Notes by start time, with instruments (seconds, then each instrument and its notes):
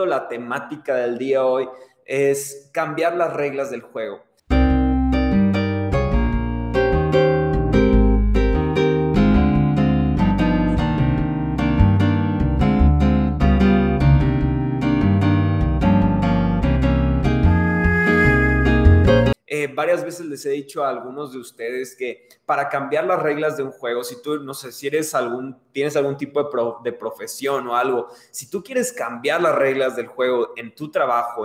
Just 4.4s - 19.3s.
4.50 upright bass C2, nylon-string guitar C4 D#4 A#4 D5
4.70 upright bass C2
5.12 nylon-string guitar D#4 A#4 D5
5.31 upright bass G2, nylon-string guitar G3
5.53 nylon-string guitar D#4 A#4 D5
5.92 upright bass C2, nylon-string guitar F4 G#4 C#5
6.11 upright bass A#1, nylon-string guitar A#3
6.32 upright bass A#1
6.74 nylon-string guitar C#4 G4 C5
6.92 upright bass D#2, nylon-string guitar D#3
7.12 nylon-string guitar C#4 G4 C5
7.53 upright bass A#1
7.73 upright bass G#1, nylon-string guitar G#3 C4 G4 A#4
7.93 upright bass G#1
8.34 nylon-string guitar C4 G4 A#4
8.53 upright bass D#2, nylon-string guitar D#3
8.75 nylon-string guitar C4 G4 A#4
9.14 upright bass G#1, nylon-string guitar G#3 C4 F4
9.34 upright bass D2, nylon-string guitar D3
9.55 upright bass D2
9.76 nylon-string guitar G#3 C4 F4
10.17 upright bass G1, nylon-string guitar G2 F3 B3 D#4
10.38 nylon-string guitar F3 B3 D#4
10.77 upright bass B1, nylon-string guitar D#3 A#3 D4
10.98 upright bass C2, nylon-string guitar C3
11.18 upright bass C2
11.58 nylon-string guitar D#3 A#3 D4
11.78 nylon-string guitar G2, upright bass G2
12.00 nylon-string guitar D#3 A#3 D4
12.40 upright bass C2
12.59 upright bass D2, nylon-string guitar D3 G#3 C4 F4
12.79 upright bass D2
13.00 nylon-string guitar G#3 C4 F4
13.40 upright bass C#2, nylon-string guitar C#3 G3 B3 F4
13.60 nylon-string guitar G3 B3 F4
14.00 upright bass C#2, nylon-string guitar D#3 A#3 D4
14.20 upright bass C2, nylon-string guitar C3
14.41 upright bass C2
14.81 nylon-string guitar D#3 A#3 D4
15.01 upright bass G2, nylon-string guitar G2
15.21 nylon-string guitar D#3 A#3 D4
15.61 upright bass C2
15.81 upright bass G1, nylon-string guitar G2 F3 A#3 C#4
16.02 upright bass G1
16.22 nylon-string guitar F3 A#3 C#4
16.62 upright bass C2, nylon-string guitar C3 E3 A#3 C#4
16.82 nylon-string guitar E3 A#3 C#4
17.23 upright bass C2, nylon-string guitar A#3 D#4 G#4
17.43 upright bass F2, nylon-string guitar F3, flute G#4
17.84 upright bass F2
18.06 nylon-string guitar A#3 D#4 G#4
18.24 upright bass C2, nylon-string guitar C3
18.65 nylon-string guitar A#3 D#4 G#4
18.85 upright bass F2
19.04 upright bass A#1, nylon-string guitar A#3 C#4 G#4 C5, flute C#5
19.26 nylon-string guitar C#4 G#4